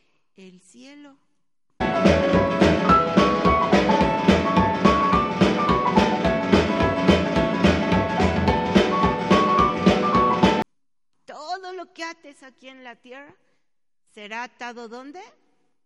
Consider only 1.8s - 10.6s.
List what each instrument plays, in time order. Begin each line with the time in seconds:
Already playing: steel-string acoustic guitar A2 E3 F#3 A3, upright piano F#5
1.80 steel-string acoustic guitar C#4 A4
1.92 upright bass C#2, steel-string acoustic guitar F#3 A3 C#4 A4, upright piano C#5 E5 B5, snare
2.00 snare
2.04 upright bass E2, steel-string acoustic guitar A2 E3 F#3 A3 C#4 A4, upright piano C#5 E5 A5, snare, hi-hat pedal
2.20 steel-string acoustic guitar F#3 A3 C#4 A4, upright piano E4 C#5 E5 F#5, snare
2.27 snare
2.32 upright bass G2, steel-string acoustic guitar F#3 A3 C#4 A4, upright piano C#5 E5 B5, kick, snare
2.49 steel-string acoustic guitar F#3 A3 C#4 A4, upright piano C#5 E5 B5, muted upright bass stroke, snare
2.60 upright bass E2, steel-string acoustic guitar A2 E3 F#3 A3 C#4 A4, upright piano C#5 E5 A5, snare, hi-hat pedal
2.76 steel-string acoustic guitar F#3 A3 C#4 A4, upright piano C#5 E5 A5, muted upright bass stroke, snare
2.84 upright piano D#6, snare
2.89 upright bass E1, steel-string acoustic guitar E3 G#3 B3 C#4 G#4, upright piano B4 E5 G#5 E6, kick, snare
3.05 upright bass G#1, steel-string acoustic guitar B3 C#4 G#4, upright piano B4 E5 G#5, snare
3.12 snare
3.17 upright bass B1, steel-string acoustic guitar E3 G#3 B3 C#4 G#4, upright piano B4 E5 G#5 C#6, snare, hi-hat pedal
3.32 steel-string acoustic guitar B3 C#4 G#4, upright piano B4 E5 G#5, snare
3.40 steel-string acoustic guitar G#3, snare
3.44 upright bass D2, steel-string acoustic guitar B3 C#4 G#4, upright piano B4 E5 F#5 C#6, kick, snare
3.60 steel-string acoustic guitar B3 C#4 G#4, upright piano B4 E5 F#5 B5, muted upright bass stroke, snare
3.72 upright bass B1, steel-string acoustic guitar E3 G#3 B3 C#4 G#4, upright piano B4 F#5, snare, hi-hat pedal
3.89 steel-string acoustic guitar B3 C#4 G#4, upright piano B4 C#5 E5 G#5 A5, snare
3.99 upright bass A1, steel-string acoustic guitar A2 E3 F#3 A3 C#4 A4, upright piano C#5 E5 A5, kick, snare
4.17 upright bass C#2, steel-string acoustic guitar F#3 A3 C#4 A4, upright piano C#5 E5 B5, snare
4.23 snare
4.28 upright bass E2, steel-string acoustic guitar A2 E3 F#3 A3 C#4 A4, upright piano C#5 E5 A5, kick, snare, hi-hat pedal
4.45 steel-string acoustic guitar F#3 A3 C#4 A4, upright piano C#5 E5 A5 C#6, snare
4.56 upright bass G2, steel-string acoustic guitar F#3 A3 C#4 A4, upright piano C#5 E5 A5, kick, snare
4.73 steel-string acoustic guitar F#3 A3 C#4 A4, upright piano C#5 E5 A5, snare
4.79 snare
4.84 upright bass C#2, steel-string acoustic guitar A2 E3 F#3 A3 C#4 A4, upright piano C#5 E5 A5 C#6, kick, snare, hi-hat pedal
5.00 steel-string acoustic guitar F#3 A3 C#4 A4, upright piano C#5 E5 A5 C#6, muted upright bass stroke, snare
5.08 upright piano D5, snare
5.12 upright bass D2, steel-string acoustic guitar D3 F#3 B3 F#4 A4, upright piano F#5 A5 D6, kick, snare
5.29 upright bass F#2, steel-string acoustic guitar B3 F#4 A4, upright piano D5 F#5 A5, snare
5.36 snare
5.40 upright bass A2, steel-string acoustic guitar D3 F#3 B3 F#4 A4, upright piano D5 F#5 B5, kick, snare, hi-hat pedal
5.57 steel-string acoustic guitar B3 F#4 A4, upright piano D5 F#5 A5 D6, snare
5.67 upright bass B2, steel-string acoustic guitar F#3 B3 F#4 A4, upright piano D5 F#5 B5 C#6, kick, snare
5.85 steel-string acoustic guitar B3 F#4 A4, upright piano D5 F#5 B5, muted upright bass stroke, snare
5.91 snare
5.96 upright bass A2, steel-string acoustic guitar D3 F#3 B3 F#4 A4, upright piano D5 F#5 A5, kick, snare, hi-hat pedal
6.12 steel-string acoustic guitar B3 F#4 A4, upright piano D5 F#5 A5, muted upright bass stroke, snare
6.19 upright piano E5, snare
6.23 upright bass A1, steel-string acoustic guitar A2 E3 F#3 A3 C#4 A4, upright piano C#5 E5 A5, kick, snare
6.40 upright bass C#2, steel-string acoustic guitar F#3 A3 C#4 A4, upright piano C#5 E5 A5, snare
6.47 snare
6.52 upright bass E2, steel-string acoustic guitar A2 E3 F#3 A3 C#4 A4, upright piano C#5 E5 A5, kick, snare, hi-hat pedal
6.68 steel-string acoustic guitar F#3 A3 C#4 A4, upright piano C#5 E5 B5, snare
6.75 snare
6.79 upright bass G2, steel-string acoustic guitar F#3 A3 C#4, upright piano C#5 E5 B5, kick, snare
6.83 steel-string acoustic guitar A4
6.96 steel-string acoustic guitar F#3 A3 C#4 A4, upright piano C#5 E5 B5, muted upright bass stroke, snare
7.03 upright piano C#5, snare
7.07 upright bass E2, steel-string acoustic guitar A2 E3 F#3 A3 C#4 A4, upright piano E5 B5, kick, snare, hi-hat pedal
7.24 steel-string acoustic guitar F#3 A3 C#4 A4, upright piano C#5 E5 A5, snare
7.30 snare
7.35 upright bass A1, steel-string acoustic guitar A2 E3 F#3 A3 C#4 A4, upright piano C#5 E5 A5, kick, snare
7.51 upright bass C#2, steel-string acoustic guitar F#3 A3 C#4 A4, upright piano C#5 E5 B5, snare
7.59 snare
7.63 upright bass E2, steel-string acoustic guitar A2 E3 F#3 A3 C#4 A4, upright piano C#5 E5 F#5, kick, snare, hi-hat pedal
7.79 steel-string acoustic guitar F#3 A3 C#4 A4, upright piano C#5 E5 A5, snare
7.86 snare
7.91 upright bass G2, steel-string acoustic guitar F#3 A3 C#4 A4, upright piano C#5 E5 A5, kick, snare
8.08 steel-string acoustic guitar F#3 A3 C#4 A4, upright piano C#5 E5 A5, snare
8.14 upright piano F#5, snare
8.19 upright bass E2, steel-string acoustic guitar A2 E3 F#3 A3 C#4 A4, upright piano C#5 E5 B5, kick, snare, hi-hat pedal
8.35 steel-string acoustic guitar F#3 A3 C#4 A4, upright piano C#5 E5 A5, floor tom
8.46 upright bass D2, steel-string acoustic guitar D3 F#3 B3 F#4 A4, upright piano D5 F#5 A5, kick, snare
8.63 upright bass F#2, steel-string acoustic guitar B3 F#4 A4, upright piano D5 F#5 B5, snare
8.70 steel-string acoustic guitar D3, snare
8.74 upright bass A2, steel-string acoustic guitar F#3 B3 F#4 A4, upright piano D5 F#5 B5, kick, snare, hi-hat pedal
8.90 steel-string acoustic guitar B3 F#4 A4, upright piano D5 F#5 A5 C#6, muted upright bass stroke, snare
8.98 steel-string acoustic guitar F#3, snare
9.02 upright bass B2, steel-string acoustic guitar B3 F#4 A4, upright piano D5 F#5 A5, kick, snare
9.18 steel-string acoustic guitar B3 F#4 A4, upright piano D5 F#5 A5, muted upright bass stroke, snare
9.26 snare
9.30 upright bass A2, steel-string acoustic guitar D3 F#3 B3 F#4 A4, upright piano B5 C#6, kick, snare, hi-hat pedal
9.46 steel-string acoustic guitar B3 F#4 A4, upright piano D5 F#5 A5 C#6, muted upright bass stroke, snare
9.57 upright bass D2, steel-string acoustic guitar D3 F#3 B3 F#4 A4, upright piano D5 F#5 B5 D6, kick, snare
9.74 upright bass F#2, steel-string acoustic guitar B3 F#4 A4, upright piano D5 F#5 A5, snare
9.81 snare
9.85 upright bass A2, steel-string acoustic guitar D3 F#3 B3 F#4 A4, upright piano D5 F#5 A5, kick, snare, hi-hat pedal
10.02 steel-string acoustic guitar B3 F#4 A4, upright piano D5 F#5 A5 D6, muted upright bass stroke, snare
10.12 upright bass B2, steel-string acoustic guitar F#3 B3 F#4 A4, upright piano D5 F#5 A5 C#6, kick, snare
10.30 steel-string acoustic guitar B3 F#4 A4, upright piano D5 F#5 A5 B5, muted upright bass stroke, snare
10.37 snare
10.42 upright bass A2, steel-string acoustic guitar D3 F#3 B3 F#4 A4, upright piano D5 F#5 A5, kick, snare, hi-hat pedal
10.58 upright piano D5 F#5 A5